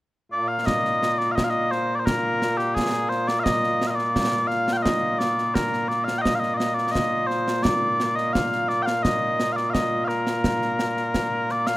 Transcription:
0.32 bagpipes A#2 A#3 F4 D5
0.48 bagpipes F5
0.66 bagpipes D#5, concert bass drum, snare
0.85 snare
1.03 snare
1.18 bagpipes D5, snare
1.32 bagpipes D#5 F5
1.38 concert bass drum, snare
1.44 bagpipes F5
1.50 bagpipes D#5
1.71 bagpipes C5, snare
1.95 bagpipes D5
1.99 bagpipes C5
2.06 bagpipes A#4, concert bass drum, snare
2.42 snare
2.57 bagpipes G4, snare
2.75 bagpipes G#4, concert bass drum, snare
2.94 snare
3.09 bagpipes C5, snare
3.28 bagpipes D5, snare
3.40 bagpipes F5
3.44 bagpipes D#5, concert bass drum, snare
3.64 snare
3.81 snare
3.87 bagpipes D#5 F5
3.95 bagpipes D5, snare
4.16 concert bass drum, snare
4.47 bagpipes F5, snare
4.68 snare
4.73 bagpipes G5
4.77 bagpipes F5
4.82 bagpipes D#5, concert bass drum, snare
5.19 bagpipes D5, snare
5.38 snare
5.54 bagpipes A#4, concert bass drum, snare
5.73 snare
5.88 bagpipes D5, snare
6.04 bagpipes F5, snare
6.18 bagpipes D#5 G5
6.25 concert bass drum, snare
6.35 bagpipes F5
6.40 bagpipes D#5, snare
6.54 bagpipes D5 D#5
6.60 snare
6.74 bagpipes D5
6.78 snare
6.91 bagpipes D#5, concert bass drum, snare
7.27 bagpipes C5, snare
7.48 snare
7.63 bagpipes D5, concert bass drum, snare
8.00 snare
8.15 bagpipes D#5, snare
8.33 bagpipes F5, concert bass drum, snare
8.53 snare
8.69 bagpipes D5, snare
8.82 bagpipes F5 G5
8.87 snare
9.03 bagpipes D#5, concert bass drum, snare
9.40 snare
9.52 bagpipes D5 F5
9.57 snare
9.70 bagpipes D#5 F5
9.75 concert bass drum, snare
10.05 bagpipes A#4 F5
10.09 snare
10.27 snare
10.44 concert bass drum, snare
10.62 snare
10.79 snare
10.97 snare
11.14 concert bass drum, snare
11.49 bagpipes D5, snare
11.67 bagpipes F5, snare

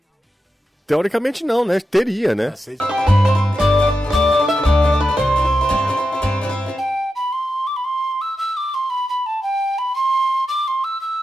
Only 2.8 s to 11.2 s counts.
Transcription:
Already playing: tin whistle E6
2.82 bouzouki E3 C4 E4
2.89 five-string banjo G4, tin whistle G5
2.98 bouzouki E3 C4 E4
3.07 bouzouki G2 E3 C4 E4, upright bass G2, five-string banjo B4, tin whistle B5
3.25 bouzouki G2 E3 C4 E4, five-string banjo C5, tin whistle C6
3.35 bouzouki E3 C4 E4
3.53 bouzouki E3 C4 E4
3.58 upright bass G1, bouzouki G2 D3 B3 D4, five-string banjo D5, tin whistle D6
3.79 bouzouki G2 D3 B3 D4
3.87 bouzouki D3 B3 D4
4.04 bouzouki D3 B3 D4
4.10 upright bass D2, bouzouki G2 D3 B3, five-string banjo D5, tin whistle D6
4.15 bouzouki D4
4.32 bouzouki G2 D3 B3 D4
4.40 bouzouki D3 B3 D4
4.48 five-string banjo E5, tin whistle E6
4.56 bouzouki D3 B3 D4
4.63 upright bass D2, bouzouki G2 D3 B3 D4, five-string banjo D5, tin whistle D6
4.82 bouzouki G2 D3 B3 D4
4.92 bouzouki D3 B3 D4
5.01 five-string banjo B4, tin whistle B5
5.09 bouzouki D3 B3 D4
5.17 upright bass C2, bouzouki G2 E3 C4 E4, five-string banjo C5, tin whistle C6
5.36 bouzouki G2 E3 C4 E4
5.45 bouzouki E3 C4 E4
5.61 bouzouki E3 C4 E4
5.69 bouzouki G2 E3 C4 E4, upright bass G2
5.88 bouzouki G2 E3 C4 E4
5.97 bouzouki E3 C4 E4
6.12 bouzouki E3 C4 E4
6.22 bouzouki G2 E3 C4 E4, upright bass G2
6.42 bouzouki G2 E3 C4 E4
6.49 bouzouki E3 C4 E4
6.66 bouzouki E3 C4 E4
6.78 tin whistle G5
7.16 tin whistle B5
7.33 tin whistle C6
7.67 tin whistle D6
7.76 tin whistle B5
7.85 tin whistle C6
8.21 tin whistle E6
8.38 tin whistle E6
8.57 tin whistle D6
8.74 tin whistle C6
8.90 tin whistle B5
9.09 tin whistle B5
9.26 tin whistle A5
9.43 tin whistle G5
9.78 tin whistle B5
9.96 tin whistle C6
10.48 tin whistle D6
10.68 tin whistle C6
10.84 tin whistle E6
11.01 tin whistle E6

